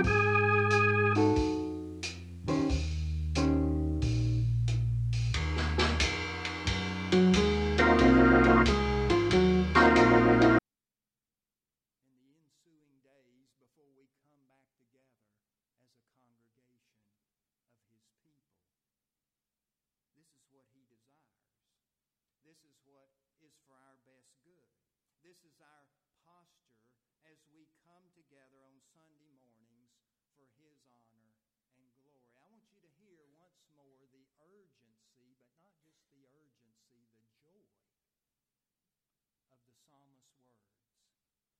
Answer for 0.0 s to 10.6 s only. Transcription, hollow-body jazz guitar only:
X:1
M:4/4
L:1/8
Q:"Swing" 1/4=90
K:Abmix
V:1 name="Hollow-body jazz guitar"
z3 [EG=A]3 z [E,D=Gc] | z2 [E,D=Gc]3 z3 | z4 z [G,G] [A,A] [B,B] | [Cc] [B,B] [A,A] [F,F] [G,G] z2 _F |]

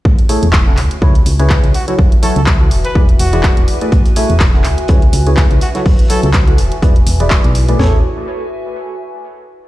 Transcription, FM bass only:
X:1
M:4/4
L:1/16
Q:"Swing 16ths" 1/4=124
K:A
V:1 name="FM bass" clef=bass
A,,, z2 E,,,3 C,, z C,,2 C,,3 C,, z2 | F,,, z2 C,,3 E,,, z E,,,2 E,,,3 E,,, z2 | A,,, z2 E,,,3 C,, z C,,2 C,,3 C,, z2 | F,,, z2 C,,3 E,,, z E,,,2 E,,,3 B,,,3 |
A,,,2 z12 z2 |]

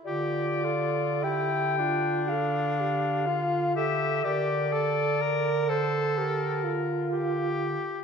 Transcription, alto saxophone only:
X:1
M:4/4
L:1/8
Q:1/4=62
K:Dm
V:1 name="Alto saxophone"
F A G F A G F A | B A B A G F2 z |]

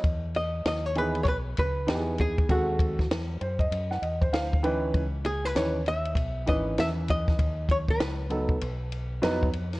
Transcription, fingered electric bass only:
X:1
M:4/4
L:1/8
Q:"Swing 16ths" 1/4=98
K:C#m
V:1 name="Fingered electric bass" clef=bass
E,,2 D,,2 B,,, C,, E,,2 | D,,2 E,, F,, F,, E,, =D,,2 | C,,2 D,,2 B,,, G,,, E,,2 | D,,2 C,,2 B,,,2 ^E,,2 |]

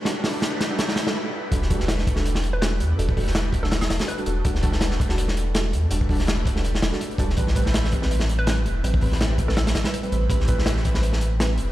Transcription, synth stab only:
X:1
M:4/4
L:1/16
Q:"Swing 16ths" 1/4=164
K:Em
V:1 name="Synth stab"
[G,DFA] z [G,DFA] z4 [G,DFA] z3 [G,DFA] z4 | [G,DFA] z [G,DFA] z4 [G,DFA]4- [G,DFA] [G,DFA] z3 | [G,DFA] z [G,DFA] z4 [G,DFA] z3 [G,DFA] z [G,DFA] [G,DFA] z | [G,DFA] z [G,DFA] z4 [G,DFA]4- [G,DFA] [G,DFA] z3 |
[G,DFA] z [G,DFA] z4 [G,DFA] z3 [G,DFA] z2 [G,DFA] z | [G,CB] z [G,CB] z4 [G,CB]4- [G,CB] [G,CB] z3 | [G,CB] z [G,CB] z4 [G,CB] z3 [G,CB] z [G,CB] [G,CB] z | [G,CB] z [G,CB] z4 [G,CB]4- [G,CB] [G,CB] z3 |]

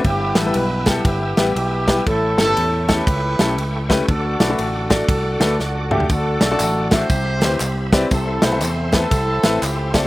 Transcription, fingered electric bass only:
X:1
M:4/4
L:1/8
Q:"Swing" 1/4=119
K:Ador
V:1 name="Fingered electric bass" clef=bass
G,,, A,,, B,,,2 G,,, A,,, B,,,2 | A,,, G,,, E,,2 ^C,, B,,, C,,2 | D,, B,,, A,,,2 C,, D,, ^C,,2 | D,, B,,, A,,,2 C,, D,, C,,2 |
C,, B,,, E,,2 C,, A,,, ^C,,2 |]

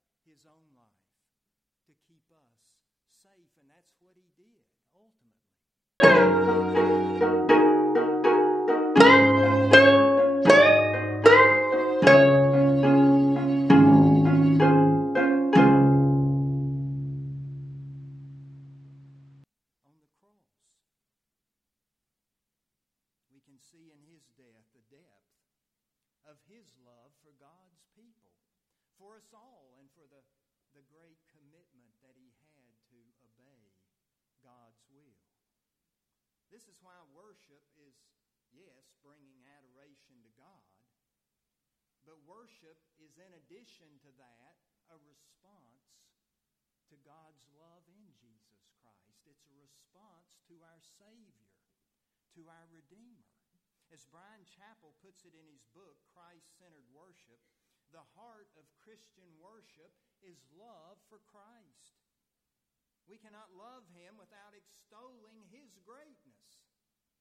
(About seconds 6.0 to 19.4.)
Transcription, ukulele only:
X:1
M:4/4
L:1/8
Q:"Swing" 1/4=75
K:Db
V:1 name="Ukulele"
[EGAB] [EGB] [EGAB] [EGB] [EGAB] [EGB] [EGAB] [EGB] | [DFA] [DF] [DFAd] [DFd] [EGAc] [EGc] [EGAc] [EGc] | [DFA] [DF] [DFA] [DF] [DFA] [DF] [DFAc] [DFc] | [DFAc]8 |]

